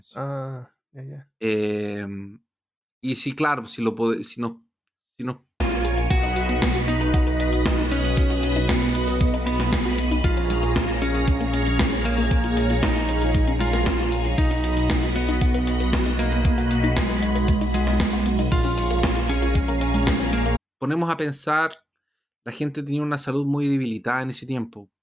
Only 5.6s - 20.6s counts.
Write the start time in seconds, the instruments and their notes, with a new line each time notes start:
Already playing: detuned saw bass A#1, lead electric guitar F4, string machine F4 A#4 C#5 G#5
5.72 synth arpeggio sound F4, closed hi-hat
5.85 synth arpeggio sound G#4, closed hi-hat
5.98 synth arpeggio sound F4, closed hi-hat
6.10 detuned saw bass B1, synth arpeggio sound B3, lead electric guitar F#4, string machine F#4 B4 D#5 B5, kick, closed hi-hat
6.23 synth arpeggio sound D#4, closed hi-hat
6.36 synth arpeggio sound F#4, closed hi-hat
6.49 synth arpeggio sound B3, closed hi-hat
6.62 synth arpeggio sound B3, kick, snare, closed hi-hat
6.75 synth arpeggio sound F#4, closed hi-hat
6.88 synth arpeggio sound B3, lead electric guitar D#4, closed hi-hat
7.01 synth arpeggio sound D#4, closed hi-hat
7.14 synth arpeggio sound F#4, kick, closed hi-hat
7.27 synth arpeggio sound B4, closed hi-hat
7.40 synth arpeggio sound D#5, closed hi-hat
7.53 synth arpeggio sound B4, closed hi-hat
7.66 synth arpeggio sound B3, kick, snare, closed hi-hat
7.79 synth arpeggio sound D#4, closed hi-hat
7.91 lead electric guitar C#4, synth arpeggio sound F#4, closed hi-hat
8.04 synth arpeggio sound B3, closed hi-hat
8.17 synth arpeggio sound B3, kick, closed hi-hat
8.30 synth arpeggio sound F#4, closed hi-hat
8.43 synth arpeggio sound B3, closed hi-hat
8.56 synth arpeggio sound D#4, closed hi-hat
8.69 lead electric guitar B3, synth arpeggio sound F#4, kick, snare, closed hi-hat
8.82 synth arpeggio sound B4, closed hi-hat
8.95 synth arpeggio sound D#5, closed hi-hat
9.08 synth arpeggio sound B4, closed hi-hat
9.21 synth arpeggio sound B3, kick, closed hi-hat
9.34 synth arpeggio sound D#4, closed hi-hat
9.47 lead electric guitar B3, synth arpeggio sound F#4, closed hi-hat
9.60 synth arpeggio sound B3, snare, closed hi-hat
9.72 synth arpeggio sound B3, kick, snare, closed hi-hat
9.85 synth arpeggio sound F#4, closed hi-hat
9.98 synth arpeggio sound B3, closed hi-hat
10.11 synth arpeggio sound D#4, closed hi-hat
10.24 detuned saw bass A#1, synth arpeggio sound G#3, lead electric guitar F4, string machine G#4 C#5 F5 A#5, kick, closed hi-hat
10.37 synth arpeggio sound C#4, closed hi-hat
10.50 synth arpeggio sound G#3, closed hi-hat
10.63 synth arpeggio sound A#3, closed hi-hat
10.76 synth arpeggio sound C#4, kick, snare, closed hi-hat
10.89 synth arpeggio sound F4, closed hi-hat
11.02 lead electric guitar C#4, synth arpeggio sound G#4, closed hi-hat
11.15 synth arpeggio sound F4, closed hi-hat
11.28 synth arpeggio sound G#3, kick, closed hi-hat
11.41 synth arpeggio sound A#3, closed hi-hat
11.54 synth arpeggio sound C#4, closed hi-hat
11.66 synth arpeggio sound G#3, closed hi-hat
11.79 synth arpeggio sound G#3, kick, snare, closed hi-hat
11.92 synth arpeggio sound C#4, closed hi-hat
12.05 synth arpeggio sound G#3, lead electric guitar A#3, closed hi-hat
12.18 synth arpeggio sound A#3, closed hi-hat
12.31 synth arpeggio sound C#4, kick, closed hi-hat
12.44 synth arpeggio sound F4, closed hi-hat
12.57 synth arpeggio sound G#4, closed hi-hat
12.70 synth arpeggio sound F4, closed hi-hat
12.83 synth arpeggio sound G#3, lead electric guitar D#4, kick, snare, closed hi-hat
12.96 synth arpeggio sound A#3, closed hi-hat
13.09 synth arpeggio sound C#4, closed hi-hat
13.22 synth arpeggio sound G#3, closed hi-hat
13.35 synth arpeggio sound G#3, kick, closed hi-hat
13.47 synth arpeggio sound C#4, closed hi-hat
13.60 synth arpeggio sound G#3, lead electric guitar F4, closed hi-hat
13.73 synth arpeggio sound A#3, snare, closed hi-hat
13.86 synth arpeggio sound C#4, kick, snare, closed hi-hat
13.99 synth arpeggio sound F4, closed hi-hat
14.12 synth arpeggio sound G#4, closed hi-hat
14.25 synth arpeggio sound F4, closed hi-hat
14.38 detuned saw bass B1, synth arpeggio sound B3, lead electric guitar D#4, string machine F#4 D#5 B5, kick, closed hi-hat
14.51 synth arpeggio sound D#4, closed hi-hat
14.64 synth arpeggio sound F#4, closed hi-hat
14.77 synth arpeggio sound B3, closed hi-hat
14.90 synth arpeggio sound B3, kick, snare, closed hi-hat
15.03 synth arpeggio sound F#4, closed hi-hat
15.16 lead electric guitar B3, synth arpeggio sound B3, closed hi-hat
15.29 synth arpeggio sound D#4, closed hi-hat
15.41 synth arpeggio sound F#4, kick, closed hi-hat
15.54 synth arpeggio sound B4, closed hi-hat
15.67 synth arpeggio sound D#5, closed hi-hat
15.80 synth arpeggio sound B4, closed hi-hat
15.93 synth arpeggio sound B3, kick, snare, closed hi-hat
16.06 synth arpeggio sound D#4, closed hi-hat
16.19 lead electric guitar A#3, synth arpeggio sound F#4, closed hi-hat
16.32 synth arpeggio sound B3, closed hi-hat
16.45 synth arpeggio sound B3, kick, closed hi-hat
16.58 synth arpeggio sound F#4, closed hi-hat
16.71 synth arpeggio sound B3, closed hi-hat
16.84 synth arpeggio sound D#4, closed hi-hat
16.97 lead electric guitar G#3, synth arpeggio sound F#4, kick, snare, closed hi-hat
17.10 synth arpeggio sound B4, closed hi-hat
17.22 synth arpeggio sound D#5, closed hi-hat
17.35 synth arpeggio sound B4, closed hi-hat
17.48 synth arpeggio sound B3, kick, closed hi-hat
17.61 synth arpeggio sound D#4, closed hi-hat
17.74 lead electric guitar G#3, synth arpeggio sound F#4, closed hi-hat
17.87 synth arpeggio sound B3, snare, closed hi-hat
18.00 synth arpeggio sound B3, kick, snare, closed hi-hat
18.13 synth arpeggio sound F#4, closed hi-hat
18.26 synth arpeggio sound B3, closed hi-hat
18.39 synth arpeggio sound D#4, closed hi-hat
18.52 synth arpeggio sound G#3, lead electric guitar F4, string machine G#4 C#5 F5 A#5, kick, closed hi-hat
18.65 synth arpeggio sound C#4, closed hi-hat
18.78 synth arpeggio sound G#3, closed hi-hat
18.91 synth arpeggio sound A#3, closed hi-hat
19.03 synth arpeggio sound C#4, kick, snare, closed hi-hat
19.16 synth arpeggio sound F4, closed hi-hat
19.29 lead electric guitar C#4, synth arpeggio sound G#4, closed hi-hat
19.42 synth arpeggio sound F4, closed hi-hat
19.55 synth arpeggio sound G#3, kick, closed hi-hat
19.68 synth arpeggio sound A#3, closed hi-hat
19.81 synth arpeggio sound C#4, closed hi-hat
19.94 synth arpeggio sound G#3, closed hi-hat
20.07 synth arpeggio sound G#3, kick, snare, closed hi-hat
20.20 synth arpeggio sound C#4, closed hi-hat
20.33 synth arpeggio sound G#3, lead electric guitar A#3, closed hi-hat
20.46 synth arpeggio sound A#3, closed hi-hat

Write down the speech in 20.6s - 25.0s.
ponemos a pensar, la gente tenía una salud muy debilitada en ese tiempo.